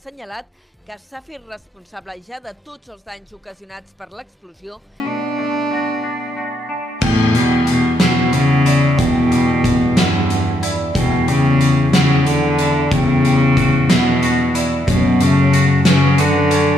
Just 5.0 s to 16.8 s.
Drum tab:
CC |------|x-----|------|------|
HH |------|-xxxxx|xxxxxx|xxxxxx|
SD |------|---o--|---o--|---o--|
BD |------|o-----|o-o---|o-----|

CC |------|------|
HH |xxxxxx|xxxxxx|
SD |---o--|---o--|
BD |o-o---|o-----|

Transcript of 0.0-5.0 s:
assenyalat que s'ha fet responsable ja de tots els danys ocasionats per l'explosió